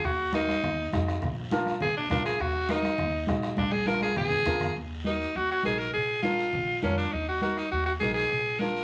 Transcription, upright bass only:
0.05 D#2
0.63 D#2
0.93 F2
1.23 A#1
1.81 A#1
2.11 A#1
2.40 D#2
2.99 D#2
3.28 A#1
3.58 A#1
4.17 A#1
4.46 F2
4.76 D#2
5.36 D#2
5.65 A#1
5.95 A#1
6.54 A#1
6.84 F2
7.13 D#2
7.72 D#2
8.01 A#1
8.30 A#1

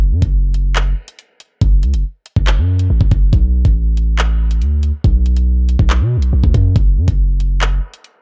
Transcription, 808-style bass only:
Already playing: F#1
0.11 F#2
0.22 F#1
1.62 F#1
1.83 C#2
1.94 F#1
2.36 F#1
2.58 F#2
2.90 A1
3.01 F#1
3.11 F#1
3.33 B1
3.65 A1
4.61 D2
5.04 B1
5.79 B1
6.01 B2
6.17 B1
6.33 B1
6.44 D2
6.54 F#2
6.76 F#1
6.97 F#2
7.08 F#1

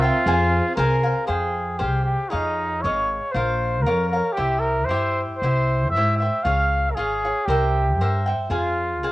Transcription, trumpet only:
0.00 F4
0.75 A#4
1.26 G#4
1.78 G4
2.04 G4
2.29 D#4
2.81 C#5
3.31 C5
3.82 A#4
4.09 A#4
4.33 G4
4.60 A#4
4.85 C5
5.37 C5
5.90 E5
6.16 E5
6.43 F5
6.90 A#4
6.95 G#4
7.46 G4
8.50 F4

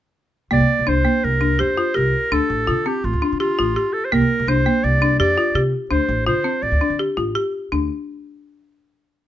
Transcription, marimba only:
0.51 A#3
0.87 D4
1.05 A#3
1.41 D4
1.59 G4
1.78 F4
1.94 G4
2.32 D4
2.67 F4
2.86 C4
3.22 D4
3.40 G4
3.59 F4
3.76 G4
4.12 A#3
4.48 D4
4.66 A#3
5.02 D4
5.20 G4
5.38 F4
5.55 G4
5.91 D4
6.27 F4
6.44 C4
6.81 D4
6.99 G4
7.17 F4
7.35 G4
7.72 D4

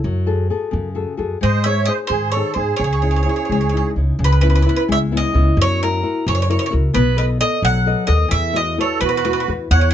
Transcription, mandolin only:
1.43 D#5
1.64 E5
1.85 D#5
2.07 C5
2.32 C#5
2.54 C5
2.76 C#5
2.84 C#5
2.93 C#5
3.02 C#5
3.11 C#5
3.16 C#5
3.23 C#5
3.29 C#5
3.36 C#5
3.45 C#5
3.52 C#5
3.61 C#5
3.69 C#5
3.77 C#5
4.24 B4
4.32 B4
4.41 B4
4.50 B4
4.55 B4
4.62 B4
4.69 B4
4.76 B4
4.92 E5
5.17 D#5
5.62 C#5
5.83 A#4
6.28 C#5
6.35 C#5
6.42 C#5
6.50 C#5
6.59 C#5
6.66 C#5
6.94 B4
7.18 B4
7.41 D#5
7.65 F#5
8.07 D#5
8.31 E5
8.56 D#5
8.81 C#5
9.01 B4
9.09 B4
9.17 B4
9.25 B4
9.33 B4
9.40 B4
9.71 F#5
9.81 F#5
9.91 F#5

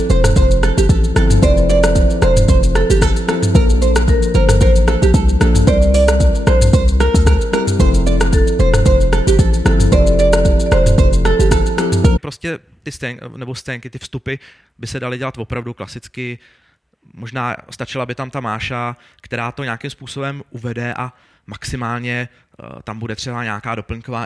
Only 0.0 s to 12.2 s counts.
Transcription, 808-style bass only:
0.10 E1
0.36 F1
0.78 G1
0.89 A1
1.16 G1
1.43 F1
2.22 E1
2.49 F1
2.90 G1
3.55 A#1
4.35 G1
4.61 A1
5.02 A#1
5.14 C2
5.41 A#1
5.67 C2
6.47 A#1
6.73 C2
7.14 D2
7.80 F1
8.59 E1
8.86 F1
9.27 G1
9.39 A1
9.66 G1
9.92 F1
10.72 E1
10.98 F1
11.39 G1
12.04 A#1

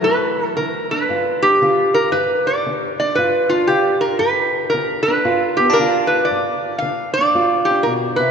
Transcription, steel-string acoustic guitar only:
0.06 G2
0.58 D3
0.92 D4
1.09 G2 F4
1.44 D4
1.62 D3 F4
2.13 G2
2.66 D3
3.01 D4
3.18 G2 F4
3.52 D4
3.69 D3 F4
4.20 G2
4.74 D3
5.08 D4
5.25 G2 F4
5.59 B3
5.70 D4
5.79 D3 F4
6.31 G2
6.82 D3
7.19 D4
7.35 G2 F4
7.71 D4
7.86 B2
8.19 C3

